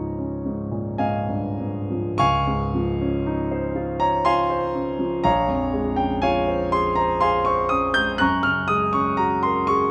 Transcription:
grand piano
Already playing: C#2 G#2 F3 C#4 D#4 C#5 G5 A#5 C#6
0.18 C#4
0.45 G#2
0.71 A#2
0.98 G#2 D#5 F5 G#5
1.28 G2
1.60 G#2
1.91 F3
2.18 C#2 F5 G#5 C#6
2.47 G#2
2.74 F3
3.01 C#4
3.26 D#4
3.51 C5
3.75 F4
4.00 C#5 A#5
4.25 F4 F5 G#5 C6
4.50 C5
4.74 C#4
4.99 F3
5.24 A#1 C#5 F5 A#5
5.49 F2
5.73 G#3
5.96 C#4 G5
6.22 F4 C#5 F5 G#5
6.47 C5
6.72 G#4 C6
6.95 C5 A#5
7.21 G#4 F5 G#5 C6
7.45 C5 C#6
7.69 C#4 D#6
7.94 G#3 G6
8.18 F#2 A#5 C#6 F#6
8.43 C#3 F6
8.68 G#3 D#6
8.93 C#4 C#6
9.17 F#4 A#5
9.43 A#4 C6
9.67 G#4 C#6

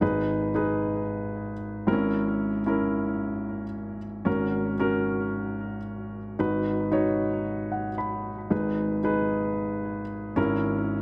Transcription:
grand piano
0.01 G#1 G#2 D#4 G#4 B4
0.55 D#4 G#4 B4
1.87 G#1 G#2 C4 E4 A#4
1.93 C#4
2.66 C#4 E4 A#4
4.25 G#1 G#2 C#4 F#4 A#4
4.80 C#4 F#4 A#4
6.39 G#1 G#2 D#4 F#4 B4
6.92 D#4 F#4 C#5
7.72 F#5
7.98 B5
8.50 G#1 G#2 D#4 G#4 B4
9.03 D#4 G#4 B4
10.36 G#1 G#2 C#4 E4 A#4

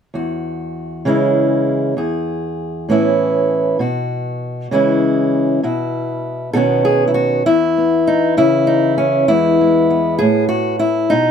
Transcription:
steel-string acoustic guitar
0.14 E2 F#4
1.05 C#3 E3 G#3 C#4 E4
1.97 E2 G#4
2.89 A2 E3 B3 C#4 E4
3.79 B2 F#4
4.71 C#3 E3 G#3 C#4 E4
5.63 B2 E4
6.53 B2 D#3 B3 C#4 F#4 A4
6.85 G#4
7.08 E4
7.14 F#4
7.46 E2 E4
7.77 B3
8.07 D#4
8.37 C#3 E3 C#4 E4
8.67 D#4
8.98 C#4
9.28 E2 E3 G#3 B3 E4
9.61 G#3
9.90 B3
10.19 A2 G#4
10.49 F#4
10.79 E4
11.10 B2 D#4

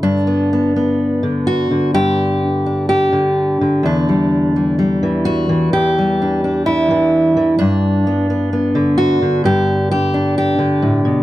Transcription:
steel-string acoustic guitar
Already playing: D3
0.03 G2 D4
0.27 B3
0.53 B3
0.76 B3
1.23 D3
1.47 F#4
1.71 D3
1.94 G2 G4
2.66 D4
2.89 G4
3.13 D3
3.61 D3
3.83 E2 D4
4.09 G3
4.56 G3
4.79 G3
5.03 E3
5.25 F#4
5.49 E3
5.73 E2 G4
5.98 G3
6.22 D4
6.44 D4
6.66 E4
6.91 E3
7.37 E3
7.59 G2 D4
8.07 B3
8.30 B3
8.53 B3
8.75 D3
8.98 F#4
9.22 D3
9.44 G2 G4
9.91 G4
10.14 D4
10.38 G4
10.59 D3
10.82 A2
11.05 B2

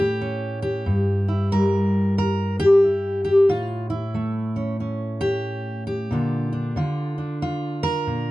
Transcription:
steel-string acoustic guitar
Already playing: A2 A3 C#4 E4 G4
0.21 C#4
0.62 G4
0.86 G2
1.28 E4
1.52 G3 A#4
2.18 A#4
2.60 G4
2.84 E4
3.25 G4
3.49 A2 F4
3.90 E4
4.14 A3
4.56 C#4
4.80 C#4
5.21 G4
5.87 G4
6.11 A#2 D3 D4 F4
6.53 D4
6.76 D3 F4
7.18 D4
7.42 F4
7.83 A#4
8.07 A#2

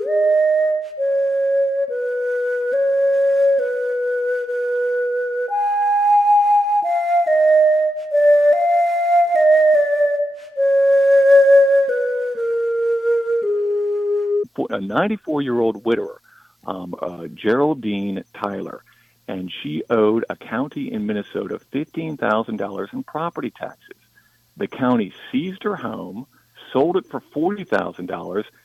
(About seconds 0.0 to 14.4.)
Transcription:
alto flute
0.07 D#5
0.98 C#5
1.89 B4
2.73 C#5
3.59 B4
4.47 B4
5.50 G#5
6.84 F5
7.27 D#5
8.12 D5
8.53 F5
9.36 D#5
9.75 D5
10.57 C#5
11.89 B4
12.36 A#4
13.43 G#4

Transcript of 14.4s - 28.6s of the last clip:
a 94 year old widower, um, uh, Geraldine Tyler, and she owed a county in Minnesota fifteen thousand dollars in property taxes. The county seized her home, sold it for forty thousand dollars,